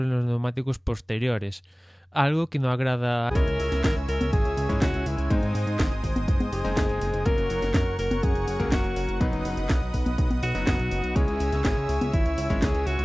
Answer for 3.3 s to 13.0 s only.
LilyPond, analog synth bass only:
\new Staff \with { instrumentName = "Analog synth bass" } { \clef bass \time 4/4 \key cis \dorian \tempo 4 = 123 cis,16 cis,16 cis,16 cis,16 gis,,16 cis,16 cis,16 cis,16 gis,,16 cis,16 cis,16 gis,,16 cis,16 cis,16 cis,16 cis,16 | gis,16 gis,16 gis,16 gis,16 gis,,16 gis,,16 gis,,16 gis,,16 fis,,16 gis,16 fis,,16 fis,,16 fis,,16 fis,,16 fis,,16 fis,,16 | fis,,16 fis,,16 fis,,16 fis,,16 fis,16 fis,,16 fis,,16 fis,,16 fis,16 fis,,16 fis,,16 cis,16 fis,,16 fis,,16 fis,,16 fis,,16 | b,,16 fis,,16 fis,,16 fis,,16 b,,16 b,,16 b,,16 b,,16 b,,16 b,,16 b,,16 fis,,16 fis,,16 b,,16 fis,,16 b,,16 |
cis,16 cis,16 cis,16 cis,16 gis,,16 cis,16 cis,16 cis,16 gis,,16 cis,16 cis,16 gis,,16 cis,16 cis,16 cis,16 cis,16 | }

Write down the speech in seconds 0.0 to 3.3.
en los neumáticos posteriores. Algo que no agrada